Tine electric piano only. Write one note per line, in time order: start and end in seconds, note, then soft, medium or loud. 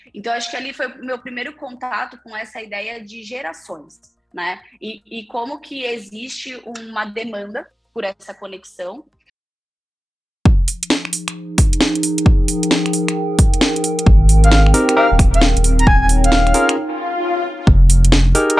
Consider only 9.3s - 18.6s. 14.74 14.95 C4 medium
14.74 14.95 D#4 medium
14.74 14.95 G4 medium
14.74 14.95 A#4 medium
14.97 15.06 C4 medium
14.97 15.06 D#4 medium
14.97 15.06 G4 medium
14.97 15.06 A#4 loud
16.54 16.75 C#4 medium
16.54 16.75 F4 medium
16.54 16.75 G#4 medium
16.54 16.75 A#4 loud
18.35 18.56 D#4 medium
18.35 18.56 G4 medium
18.35 18.56 G#4 medium
18.35 18.56 A#4 medium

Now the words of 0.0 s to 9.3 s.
Então, acho que ali foi o meu primeiro contato com essa ideia de gerações, né? E, e como que existe uma demanda por essa conexão